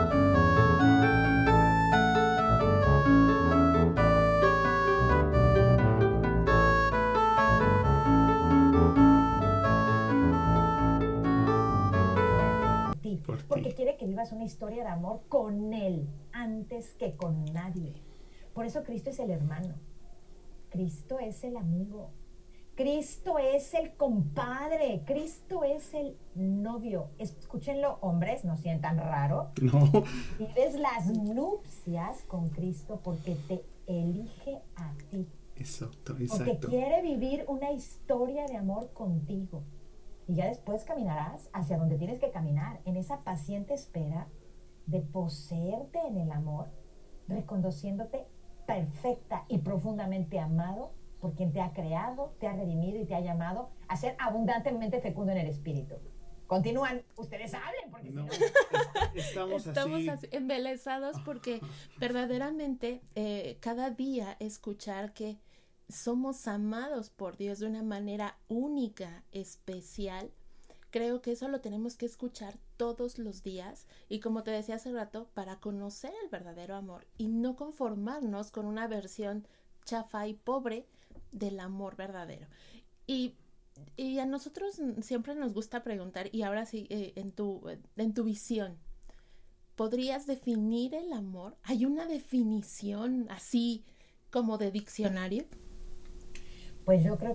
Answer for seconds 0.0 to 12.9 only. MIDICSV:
0, 0, Header, 1, 4, 480
1, 0, Start_track
1, 0, Tempo, 454890
1, 1551, Time_signature, 11, 3, 24, 8
1, 13643, End_track
2, 0, Start_track
2, 0, Title_t, "Melodica"
2, 0, Program_c, 0, 22
2, 48, Note_on_c, 0, 76, 61
2, 107, Note_on_c, 0, 74, 83
2, 112, Note_off_c, 0, 76, 0
2, 356, Note_on_c, 0, 73, 91
2, 358, Note_off_c, 0, 74, 0
2, 840, Note_on_c, 0, 78, 84
2, 848, Note_off_c, 0, 73, 0
2, 1079, Note_on_c, 0, 79, 92
2, 1083, Note_off_c, 0, 78, 0
2, 1549, Note_on_c, 0, 81, 93
2, 1568, Note_off_c, 0, 79, 0
2, 2030, Note_on_c, 0, 78, 92
2, 2043, Note_off_c, 0, 81, 0
2, 2502, Note_on_c, 0, 76, 91
2, 2523, Note_off_c, 0, 78, 0
2, 2734, Note_on_c, 0, 74, 78
2, 2752, Note_off_c, 0, 76, 0
2, 2970, Note_on_c, 0, 73, 86
2, 2987, Note_off_c, 0, 74, 0
2, 3702, Note_on_c, 0, 76, 88
2, 3719, Note_off_c, 0, 73, 0
2, 4037, Note_off_c, 0, 76, 0
2, 4187, Note_on_c, 0, 74, 92
2, 4670, Note_on_c, 0, 73, 82
2, 4679, Note_off_c, 0, 74, 0
2, 5387, Note_on_c, 0, 71, 76
2, 5407, Note_off_c, 0, 73, 0
2, 5494, Note_off_c, 0, 71, 0
2, 5621, Note_on_c, 0, 74, 78
2, 6067, Note_off_c, 0, 74, 0
2, 6824, Note_on_c, 0, 73, 107
2, 7268, Note_off_c, 0, 73, 0
2, 7307, Note_on_c, 0, 71, 83
2, 7550, Note_off_c, 0, 71, 0
2, 7553, Note_on_c, 0, 69, 85
2, 7781, Note_on_c, 0, 73, 96
2, 7793, Note_off_c, 0, 69, 0
2, 8003, Note_off_c, 0, 73, 0
2, 8023, Note_on_c, 0, 71, 78
2, 8245, Note_off_c, 0, 71, 0
2, 8264, Note_on_c, 0, 69, 73
2, 9181, Note_off_c, 0, 69, 0
2, 9215, Note_on_c, 0, 67, 70
2, 9442, Note_off_c, 0, 67, 0
2, 9460, Note_on_c, 0, 69, 88
2, 9908, Note_off_c, 0, 69, 0
2, 9925, Note_on_c, 0, 76, 81
2, 10164, Note_on_c, 0, 73, 89
2, 10182, Note_off_c, 0, 76, 0
2, 10639, Note_on_c, 0, 71, 75
2, 10670, Note_off_c, 0, 73, 0
2, 10875, Note_off_c, 0, 71, 0
2, 10883, Note_on_c, 0, 69, 77
2, 11575, Note_off_c, 0, 69, 0
2, 11858, Note_on_c, 0, 66, 68
2, 12088, Note_off_c, 0, 66, 0
2, 12091, Note_on_c, 0, 67, 86
2, 12549, Note_off_c, 0, 67, 0
2, 12581, Note_on_c, 0, 73, 80
2, 12811, Note_off_c, 0, 73, 0
2, 12829, Note_on_c, 0, 71, 93
2, 13320, Note_on_c, 0, 69, 85
2, 13329, Note_off_c, 0, 71, 0
2, 13554, Note_on_c, 0, 67, 72
2, 13567, Note_off_c, 0, 69, 0
2, 13643, Note_off_c, 0, 67, 0
2, 13643, End_track
3, 0, Start_track
3, 0, Title_t, "Harp"
3, 0, Program_c, 1, 46
3, 0, Note_on_c, 1, 57, 71
3, 0, Note_on_c, 1, 59, 65
3, 0, Note_on_c, 1, 61, 83
3, 0, Note_on_c, 1, 67, 65
3, 0, Note_on_c, 1, 69, 63
3, 113, Note_off_c, 1, 61, 0
3, 117, Note_on_c, 1, 61, 64
3, 590, Note_off_c, 1, 69, 0
3, 594, Note_on_c, 1, 69, 73
3, 831, Note_off_c, 1, 61, 0
3, 835, Note_on_c, 1, 61, 69
3, 1071, Note_off_c, 1, 69, 0
3, 1075, Note_on_c, 1, 69, 77
3, 1161, Note_off_c, 1, 67, 0
3, 1306, Note_off_c, 1, 61, 0
3, 1310, Note_on_c, 1, 61, 73
3, 1540, Note_off_c, 1, 69, 0
3, 1545, Note_on_c, 1, 69, 90
3, 1721, Note_off_c, 1, 59, 0
3, 2020, Note_off_c, 1, 57, 0
3, 2024, Note_on_c, 1, 57, 71
3, 2262, Note_off_c, 1, 69, 0
3, 2266, Note_on_c, 1, 69, 78
3, 2502, Note_off_c, 1, 57, 0
3, 2506, Note_on_c, 1, 57, 71
3, 2744, Note_off_c, 1, 69, 0
3, 2748, Note_on_c, 1, 69, 71
3, 3218, Note_off_c, 1, 61, 0
3, 3222, Note_on_c, 1, 61, 77
3, 3459, Note_off_c, 1, 69, 0
3, 3463, Note_on_c, 1, 69, 70
3, 3700, Note_off_c, 1, 61, 0
3, 3705, Note_on_c, 1, 61, 69
3, 3940, Note_off_c, 1, 69, 0
3, 3944, Note_on_c, 1, 69, 68
3, 4186, Note_on_c, 1, 59, 86
3, 4661, Note_on_c, 1, 67, 71
3, 4896, Note_off_c, 1, 59, 0
3, 4900, Note_on_c, 1, 59, 82
3, 5134, Note_off_c, 1, 67, 0
3, 5138, Note_on_c, 1, 67, 70
3, 5368, Note_off_c, 1, 59, 0
3, 5372, Note_on_c, 1, 59, 72
3, 5854, Note_off_c, 1, 67, 0
3, 5859, Note_on_c, 1, 67, 70
3, 6018, Note_off_c, 1, 57, 0
3, 6096, Note_off_c, 1, 59, 0
3, 6100, Note_on_c, 1, 59, 74
3, 6262, Note_off_c, 1, 69, 0
3, 6334, Note_off_c, 1, 67, 0
3, 6338, Note_on_c, 1, 67, 76
3, 6573, Note_off_c, 1, 59, 0
3, 6577, Note_on_c, 1, 59, 74
3, 6762, Note_off_c, 1, 61, 0
3, 6825, Note_on_c, 1, 69, 89
3, 7298, Note_on_c, 1, 57, 66
3, 7536, Note_off_c, 1, 69, 0
3, 7540, Note_on_c, 1, 69, 77
3, 7772, Note_off_c, 1, 57, 0
3, 7776, Note_on_c, 1, 57, 70
3, 8012, Note_off_c, 1, 69, 0
3, 8016, Note_on_c, 1, 69, 67
3, 8497, Note_on_c, 1, 61, 67
3, 8730, Note_off_c, 1, 69, 0
3, 8734, Note_on_c, 1, 69, 73
3, 8822, Note_off_c, 1, 67, 0
3, 8969, Note_off_c, 1, 61, 0
3, 8973, Note_on_c, 1, 61, 72
3, 9203, Note_off_c, 1, 69, 0
3, 9208, Note_on_c, 1, 69, 74
3, 9446, Note_off_c, 1, 61, 0
3, 9451, Note_on_c, 1, 61, 79
3, 9855, Note_off_c, 1, 59, 0
3, 9928, Note_off_c, 1, 69, 0
3, 9932, Note_on_c, 1, 69, 59
3, 10172, Note_off_c, 1, 57, 0
3, 10177, Note_on_c, 1, 57, 70
3, 10413, Note_off_c, 1, 69, 0
3, 10417, Note_on_c, 1, 69, 60
3, 10653, Note_off_c, 1, 61, 0
3, 10657, Note_on_c, 1, 61, 60
3, 11134, Note_off_c, 1, 69, 0
3, 11138, Note_on_c, 1, 69, 66
3, 11369, Note_off_c, 1, 61, 0
3, 11373, Note_on_c, 1, 61, 61
3, 11609, Note_off_c, 1, 69, 0
3, 11613, Note_on_c, 1, 69, 70
3, 11856, Note_off_c, 1, 61, 0
3, 11860, Note_on_c, 1, 61, 71
3, 12097, Note_off_c, 1, 69, 0
3, 12101, Note_on_c, 1, 69, 81
3, 12584, Note_off_c, 1, 57, 0
3, 12588, Note_on_c, 1, 57, 65
3, 12829, Note_off_c, 1, 69, 0
3, 12833, Note_on_c, 1, 69, 74
3, 13067, Note_off_c, 1, 57, 0
3, 13071, Note_on_c, 1, 57, 66
3, 13311, Note_off_c, 1, 69, 0
3, 13315, Note_on_c, 1, 69, 64
3, 13643, Note_off_c, 1, 57, 0
3, 13643, Note_off_c, 1, 61, 0
3, 13643, Note_off_c, 1, 69, 0
3, 13643, End_track
4, 0, Start_track
4, 0, Title_t, "Double bass"
4, 0, Program_c, 2, 43
4, 110, Note_on_c, 2, 31, 79
4, 214, Note_off_c, 2, 31, 0
4, 348, Note_on_c, 2, 40, 86
4, 453, Note_off_c, 2, 40, 0
4, 584, Note_on_c, 2, 45, 82
4, 690, Note_off_c, 2, 45, 0
4, 704, Note_on_c, 2, 40, 74
4, 810, Note_off_c, 2, 40, 0
4, 830, Note_on_c, 2, 45, 84
4, 1034, Note_off_c, 2, 45, 0
4, 1184, Note_on_c, 2, 33, 73
4, 1289, Note_off_c, 2, 33, 0
4, 1424, Note_on_c, 2, 33, 72
4, 1528, Note_off_c, 2, 33, 0
4, 1544, Note_on_c, 2, 33, 86
4, 1750, Note_off_c, 2, 33, 0
4, 2623, Note_on_c, 2, 33, 89
4, 2727, Note_off_c, 2, 33, 0
4, 2748, Note_on_c, 2, 31, 81
4, 2951, Note_off_c, 2, 31, 0
4, 2983, Note_on_c, 2, 37, 96
4, 3188, Note_off_c, 2, 37, 0
4, 3218, Note_on_c, 2, 33, 79
4, 3526, Note_off_c, 2, 33, 0
4, 3578, Note_on_c, 2, 40, 72
4, 3784, Note_off_c, 2, 40, 0
4, 3938, Note_on_c, 2, 40, 84
4, 4144, Note_off_c, 2, 40, 0
4, 4180, Note_on_c, 2, 33, 91
4, 4385, Note_off_c, 2, 33, 0
4, 5257, Note_on_c, 2, 35, 85
4, 5361, Note_off_c, 2, 35, 0
4, 5378, Note_on_c, 2, 38, 90
4, 5481, Note_off_c, 2, 38, 0
4, 5622, Note_on_c, 2, 35, 91
4, 5723, Note_off_c, 2, 35, 0
4, 5858, Note_on_c, 2, 45, 81
4, 5961, Note_off_c, 2, 45, 0
4, 5980, Note_on_c, 2, 35, 83
4, 6082, Note_off_c, 2, 35, 0
4, 6105, Note_on_c, 2, 45, 93
4, 6307, Note_off_c, 2, 45, 0
4, 6461, Note_on_c, 2, 33, 80
4, 6562, Note_off_c, 2, 33, 0
4, 6700, Note_on_c, 2, 33, 77
4, 6801, Note_off_c, 2, 33, 0
4, 6815, Note_on_c, 2, 33, 94
4, 7020, Note_off_c, 2, 33, 0
4, 7898, Note_on_c, 2, 33, 87
4, 8000, Note_off_c, 2, 33, 0
4, 8019, Note_on_c, 2, 31, 76
4, 8223, Note_off_c, 2, 31, 0
4, 8251, Note_on_c, 2, 37, 88
4, 8458, Note_off_c, 2, 37, 0
4, 8498, Note_on_c, 2, 33, 78
4, 8804, Note_off_c, 2, 33, 0
4, 8855, Note_on_c, 2, 40, 72
4, 9061, Note_off_c, 2, 40, 0
4, 9213, Note_on_c, 2, 40, 87
4, 9421, Note_off_c, 2, 40, 0
4, 9453, Note_on_c, 2, 33, 75
4, 9660, Note_off_c, 2, 33, 0
4, 9817, Note_on_c, 2, 31, 77
4, 10125, Note_off_c, 2, 31, 0
4, 10177, Note_on_c, 2, 33, 77
4, 10384, Note_off_c, 2, 33, 0
4, 10414, Note_on_c, 2, 45, 77
4, 10623, Note_off_c, 2, 45, 0
4, 10779, Note_on_c, 2, 40, 76
4, 10884, Note_off_c, 2, 40, 0
4, 11017, Note_on_c, 2, 33, 80
4, 11327, Note_off_c, 2, 33, 0
4, 11382, Note_on_c, 2, 33, 79
4, 11589, Note_off_c, 2, 33, 0
4, 11741, Note_on_c, 2, 33, 69
4, 11847, Note_off_c, 2, 33, 0
4, 11978, Note_on_c, 2, 45, 78
4, 12188, Note_off_c, 2, 45, 0
4, 12341, Note_on_c, 2, 31, 79
4, 12448, Note_off_c, 2, 31, 0
4, 12584, Note_on_c, 2, 42, 79
4, 12792, Note_off_c, 2, 42, 0
4, 12944, Note_on_c, 2, 33, 82
4, 13256, Note_off_c, 2, 33, 0
4, 13308, Note_on_c, 2, 33, 72
4, 13516, Note_off_c, 2, 33, 0
4, 13554, Note_on_c, 2, 31, 84
4, 13643, Note_off_c, 2, 31, 0
4, 13643, End_track
0, 0, End_of_file